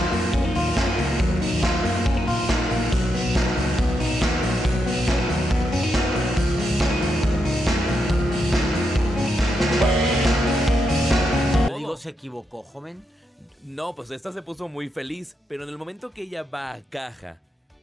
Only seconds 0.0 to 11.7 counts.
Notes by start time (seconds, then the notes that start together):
Already playing: F#3 D#4 F4
0.12 F2 A#3, open hi-hat
0.33 F2 C#4, kick, closed hi-hat
0.45 D#4
0.55 D#2 F4, open hi-hat
0.77 F#2 C#4, kick, snare, closed hi-hat
0.88 D#4
0.98 C#2 A#3, open hi-hat
1.19 F#3, kick, closed hi-hat
1.41 D#4, open hi-hat
1.52 D#2
1.63 F4, kick, snare, closed hi-hat
1.84 F#2 A#3, open hi-hat
2.06 C#4, kick, closed hi-hat
2.17 D#4
2.27 A#2 F4, open hi-hat
2.49 D#4, kick, snare, closed hi-hat
2.71 A#1 A#3, open hi-hat
2.92 B1 F#3, kick, closed hi-hat
3.14 B3, open hi-hat
3.25 B1
3.35 D#4, kick, snare, closed hi-hat
3.57 C#2 F#3, open hi-hat
3.78 B3, kick, closed hi-hat
4.00 B1 D#4, open hi-hat
4.21 D#2 B3, kick, snare, closed hi-hat
4.43 A#1 F#3, open hi-hat
4.65 B1 F#3, kick, closed hi-hat
4.86 B3, open hi-hat
4.97 B1
5.07 C#4, kick, snare, closed hi-hat
5.18 D#4
5.29 D#2 F#3, open hi-hat
5.51 B3, kick, closed hi-hat
5.72 F#2 C#4, open hi-hat
5.83 D#4
5.94 B3, kick, snare, closed hi-hat
6.15 B1 F#3, open hi-hat
6.36 C#2 F3, kick, closed hi-hat
6.58 G#3, open hi-hat
6.70 C#2
6.80 C#4, kick, snare, closed hi-hat
6.91 D#4
7.02 D#2 F3, open hi-hat
7.23 D#2 G#3, kick, closed hi-hat
7.45 C#2 D#4, open hi-hat
7.67 F2 G#3, kick, snare, closed hi-hat
7.87 B1 F3, open hi-hat
8.09 C#2 F3, kick, closed hi-hat
8.31 G#3, open hi-hat
8.42 C#2
8.52 D#4, kick, snare, closed hi-hat
8.73 F2 F3, open hi-hat
8.94 G#3, kick, closed hi-hat
9.16 G#2 C#4, open hi-hat
9.27 D#4
9.38 G#3, kick, snare
9.60 C#2 F3, snare
9.71 snare
9.80 D#2 A#3 F#4 C#5 D#5, kick, crash
10.03 B3, open hi-hat
10.14 C#2 C#4
10.25 A#3, kick, snare, closed hi-hat
10.46 C#4, open hi-hat
10.68 A#3, kick, closed hi-hat
10.88 D#2 C#4, open hi-hat
11.10 F#4, kick, snare, closed hi-hat
11.32 C#2 C#4, open hi-hat
11.54 D#2 A#3 F#4, kick, closed hi-hat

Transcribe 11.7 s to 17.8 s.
Yo digo, se equivocó, joven. No, pues esta se puso muy feliz, pero en el momento que ella va a caja,